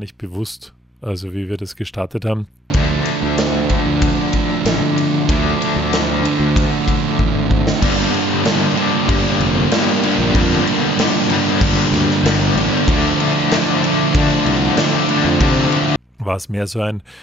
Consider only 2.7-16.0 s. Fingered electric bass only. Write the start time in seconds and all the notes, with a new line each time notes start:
2.74 D2
3.23 D2
3.86 D2
4.65 A1
4.81 D3
5.29 D2
5.76 D2
6.39 D2
7.19 A1
7.34 G#1
7.82 G1
9.09 G2
9.40 F1
10.18 A#1
10.35 F2
11.61 G1
11.92 D2
12.23 G1
12.56 A1
12.88 D2
14.15 D3
14.46 C2
15.24 F2
15.40 C3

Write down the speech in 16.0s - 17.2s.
war es mehr so ein,